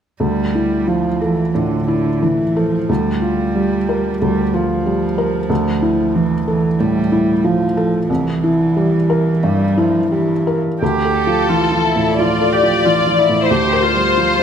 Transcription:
0.20 D2 G3
0.55 E4
0.87 F3
1.22 E3 A4
1.55 A2 D3
1.88 D3 E4
2.22 E3
2.57 F3 A4
2.89 D2 G3
3.22 F4
3.55 G3
3.89 A#4
4.22 D2 G3
4.53 F3 F4
4.86 G3
5.18 A#4
5.50 D2
5.82 E4
6.15 E3
6.47 E3 A4
6.79 A2 G3
7.12 E4
7.44 F3
7.77 A4
8.09 C2 E3
8.44 E4
8.76 G3
9.10 A#4
9.43 G2 G3
9.78 F3 E4
10.11 E3 G3
10.47 A#4
10.82 D2 G4
11.05 A4
11.15 A4
11.27 F3
11.49 E3 F4
11.72 F3
11.85 E4
11.96 A2
12.17 F3 F4 D5
12.41 A4
12.53 G4
12.63 F3
12.85 E3 F4
13.07 F3
13.18 E4
13.29 A2
13.48 D2 G4 C5
13.73 A#4
13.83 F4
13.95 G3
14.17 F3
14.39 G3

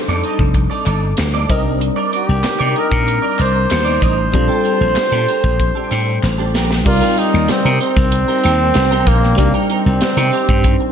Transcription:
Already playing: G3 C4 D4 D#4 A4
0.08 F2 D#4 A4 D5
0.23 D#4 A4 D#5, closed hi-hat
0.39 F1, muted clean electric guitar stroke, kick
0.54 muted clean electric guitar stroke, kick, closed hi-hat
0.70 D#4 A4 D5
0.86 G1 D#4 A4 D5, clap, closed hi-hat
1.02 muted clean electric guitar stroke
1.17 D2, muted clean electric guitar stroke, snare, clap, closed hi-hat
1.34 D#4 A4 D5
1.49 C2 G3 C4 D4 D#4 A#4 D#5, kick, closed hi-hat
1.65 muted clean electric guitar stroke
1.80 muted clean electric guitar stroke, closed hi-hat
1.96 D#4 A#4 D5
2.12 D#4 A#4 D5, closed hi-hat
2.16 G4
2.28 C2, muted clean electric guitar stroke
2.43 muted clean electric guitar stroke, snare, clap, closed hi-hat
2.59 C3 D#4 A#4 D5
2.75 D#4 A#4 D#5, closed hi-hat
2.79 A#4
2.91 A#2, muted clean electric guitar stroke, kick
3.06 muted clean electric guitar stroke, closed hi-hat
3.22 D#4 A#4 D5
3.38 C2 D#4 A#4 C5 D5, clap, closed hi-hat
3.54 muted clean electric guitar stroke
3.69 D#2, muted clean electric guitar stroke, snare, clap, closed hi-hat
3.85 D#4 A#4 D5
4.00 A1 D#4 A#4 C5 D#5, kick, closed hi-hat
4.17 muted clean electric guitar stroke
4.32 A#1 G3 C4 D4 F4 A4, muted clean electric guitar stroke, kick, closed hi-hat
4.48 D4 G4 A4
4.64 D4 G4 A4, closed hi-hat
4.80 A#1, muted clean electric guitar stroke
4.96 muted clean electric guitar stroke, muted slap bass stroke, snare, clap, closed hi-hat
5.12 A#2 D4 G4 A4
5.28 D4 G4 A#4, closed hi-hat
5.44 A#1, muted clean electric guitar stroke, kick
5.60 muted clean electric guitar stroke, kick, closed hi-hat
5.75 D4 G4 A4
5.91 A2 D4 G4 A4, clap, closed hi-hat
6.07 muted clean electric guitar stroke
6.23 A1, muted clean electric guitar stroke, snare, clap
6.38 D4 G4 A4
6.54 A#1 D4 G4 A#4, snare
6.70 muted clean electric guitar stroke, snare
6.85 C2 G3 C4 D#4 F4 A#4 D5, muted clean electric guitar stroke, kick, crash
7.01 D#4 G4 A#4
7.18 D#4 G4 A#4, closed hi-hat
7.33 D#2, muted clean electric guitar stroke
7.48 C4, muted clean electric guitar stroke, muted slap bass stroke, snare, closed hi-hat
7.65 C3 D#4 G4 A#4
7.80 C4 D#4 G4 C5, closed hi-hat
7.97 C2, muted clean electric guitar stroke, kick, snare
8.12 muted clean electric guitar stroke, closed hi-hat
8.28 D#4 G4 A#4
8.44 D#2 D#4 G4 A#4, closed hi-hat
8.60 muted clean electric guitar stroke
8.74 C2, muted clean electric guitar stroke, snare, closed hi-hat
8.91 D#4 G4 A#4
9.07 A#1 A#3 D#4 G4 C5, kick, closed hi-hat
9.22 muted clean electric guitar stroke, snare
9.37 C2 G3 A#3 C4 D4 D#4 G4, muted clean electric guitar stroke, kick, closed hi-hat
9.54 D#4 G4 A#4
9.69 C4 D#4 G4 A#4, closed hi-hat
9.85 C2, muted clean electric guitar stroke
10.01 muted clean electric guitar stroke, snare, closed hi-hat
10.17 C3 D#4 G4 A#4
10.33 D#4 G4 C5, closed hi-hat
10.48 G2, muted clean electric guitar stroke, kick
10.64 muted clean electric guitar stroke, kick, closed hi-hat
10.80 muted clean electric guitar stroke

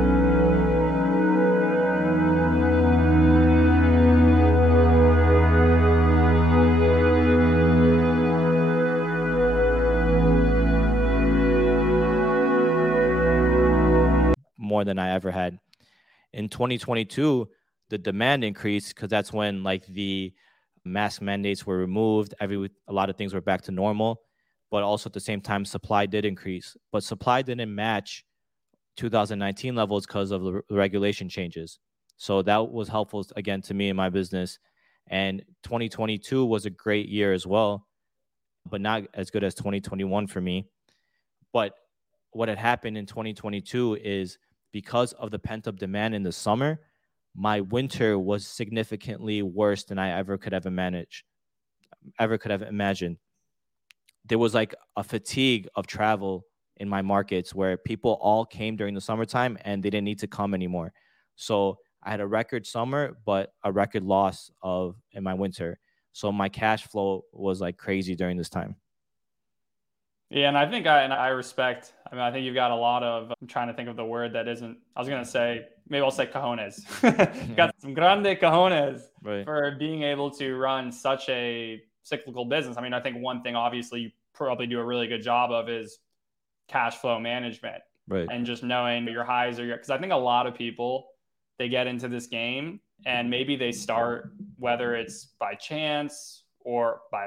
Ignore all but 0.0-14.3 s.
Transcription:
Already playing: B1 E3 F#3 B3 C#4 D#4 A4 B4
1.31 E2 E3
1.63 B3
3.39 G#4
8.82 A1
9.14 C#4
9.63 A3
10.24 F#4
12.56 B1 D#4

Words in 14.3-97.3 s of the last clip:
more than I ever had. In 2022, the demand increased because that's when like the mask mandates were removed. Every a lot of things were back to normal, but also at the same time, supply did increase. But supply didn't match 2019 levels because of the regulation changes. So that was helpful again to me in my business. And 2022 was a great year as well, but not as good as 2021 for me. But what had happened in 2022 is because of the pent up demand in the summer, my winter was significantly worse than I ever could have managed, ever could have imagined. There was like a fatigue of travel in my markets where people all came during the summertime and they didn't need to come anymore. So I had a record summer, but a record loss of in my winter. So my cash flow was like crazy during this time. Yeah, and I think I and I respect. I mean, I think you've got a lot of. I'm trying to think of the word that isn't. I was gonna say maybe I'll say cojones. got some grande cojones right. for being able to run such a cyclical business. I mean, I think one thing obviously you probably do a really good job of is cash flow management. Right. And just knowing your highs are your because I think a lot of people they get into this game and maybe they start whether it's by chance or by